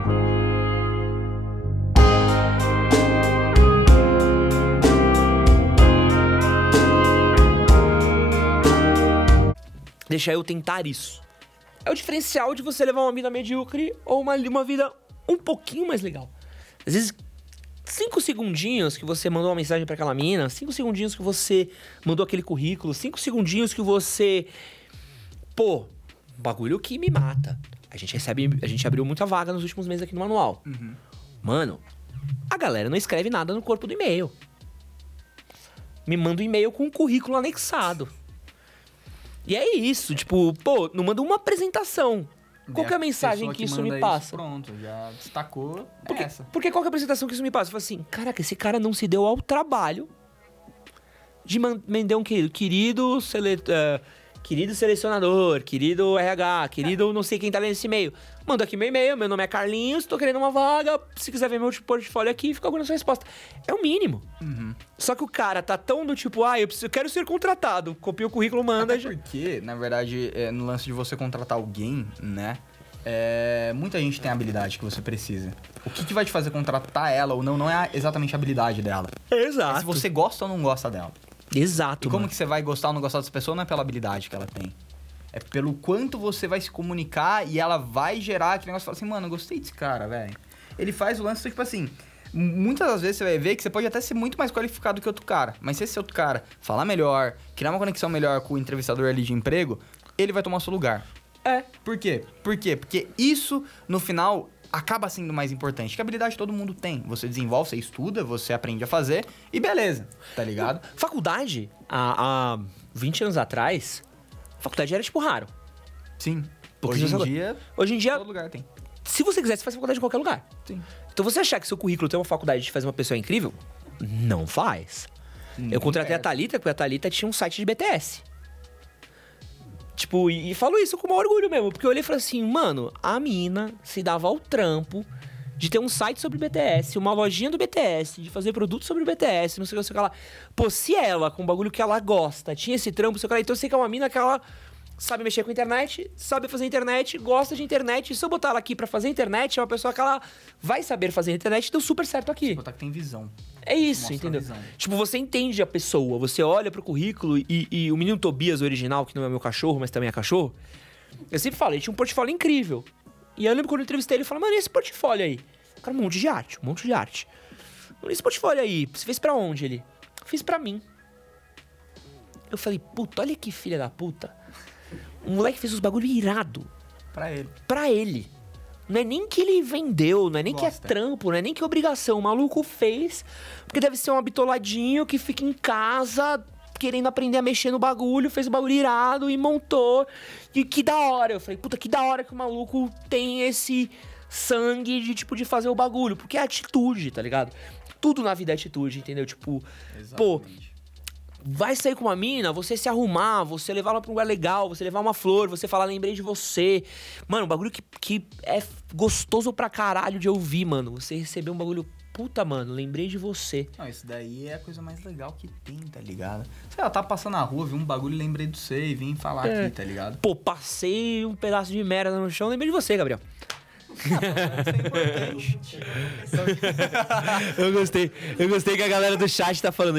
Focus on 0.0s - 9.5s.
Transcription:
<<
  \new Staff \with { instrumentName = "Horn section" } { \time 6/8 \key aes \major \tempo 4. = 63 << { aes'2~ aes'8 r8 | aes'8 bes'8 c''4. aes'8 | f'4 f'8 g'4 r8 | aes'8 bes'8 c''4. aes'8 |
f'4 f'8 g'4 r8 | } \\ { <c' f'>2~ <c' f'>8 r8 | <c' ees'>4 <ees' g'>4. r8 | <aes c'>4. <bes e'>4. | <c' ees'>4 <ees' aes'>4. r8 |
<aes bes>4. <bes ees'>4. | } >> }
  \new Staff \with { instrumentName = "Grand piano" } { \time 6/8 \key aes \major <aes c' ees' f' c''>2. | <aes c' ees' c'' g''>4 r8 <aes c' ees' g' ees''>4 r8 | <aes c' f' c''>4 r8 <bes c' e' g' c''>4 r8 | <aes c' ees' f' c''>4 r8 <aes c' ees' f' ces'' c''>4 r8 |
<ees' g' aes' bes'>4 r8 <ees' ges' g' bes'>4 r8 | }
  \new Staff \with { instrumentName = "Grand piano" } { \clef bass \time 6/8 \key aes \major aes,4. r4. | aes,4. r4. | des4. c4. | r2. |
ees4. ees4. | }
  \new Staff \with { instrumentName = "Tonewheel organ" } { \time 6/8 \key aes \major r2. | <ees aes c' ges' g''>2. | <des f c' aes'>4. <e bes c' g'>4. | <g aes c' ees' f'>2. |
<ees aes bes aes'>4. <ees g bes g'>4. | }
  \new Staff \with { instrumentName = "Fingered electric bass" } { \clef bass \time 6/8 \key aes \major aes,,2~ aes,,8 g,,8 | aes,,2~ aes,,8 c,8 | des,4. c,4 e,,8 | f,,2~ f,,8 d,8 |
ees,4. ees,4 g,,8 | }
  \new DrumStaff \with { instrumentName = "Drums" } \drummode { \time 6/8 r4. r4. | <cymc bd>8 hh8 hh8 <hh sn>8 hh8 <hh bd>8 | <hh bd>8 hh8 hh8 <hh sn>8 hh8 <hh bd>8 | <hh bd>8 hh8 hh8 <hh sn>8 hh8 <hh bd>8 |
<hh bd>8 hh8 hh8 <hh sn>8 hh8 <hh bd>8 | }
>>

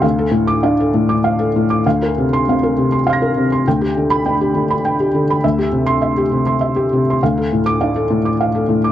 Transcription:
<<
  \new Staff \with { instrumentName = "Felt piano" } { \time 3/4 \key d \minor \tempo 4 = 101 << { r8. d'''8 r4. r16 | r8. c'''8 r8. <c''' f''' bes'''>4 | r8. b''8 r4. r16 | r8. c'''8 r4. r16 |
r8. d'''8 r4. r16 | } \\ { f''16 a'8 r16 f''16 a'16 a,16 d'''16 f''16 a'16 a,16 d'''16 | f''16 bes'8 r16 f''16 bes'16 c16 c'''16 f''16 bes'16 c16 c'''16 | g''16 g'8 r16 g''16 g'16 d16 b''16 g''16 g'16 d16 b''16 | e''16 g'16 c8 e''16 g'16 c16 c'''16 e''16 g'16 c16 c'''16 |
f''16 a'8 r16 f''16 a'16 a,16 d'''16 f''16 a'16 a,16 d'''16 | } >> }
  \new Staff \with { instrumentName = "Felt piano" } { \clef bass \time 3/4 \key d \minor d,8 a,8 d'4 r4 | d,8 c8 c'4 r4 | d,8 d8 d'4 r4 | d,2. |
d,8 a,8 d'4 r4 | }
>>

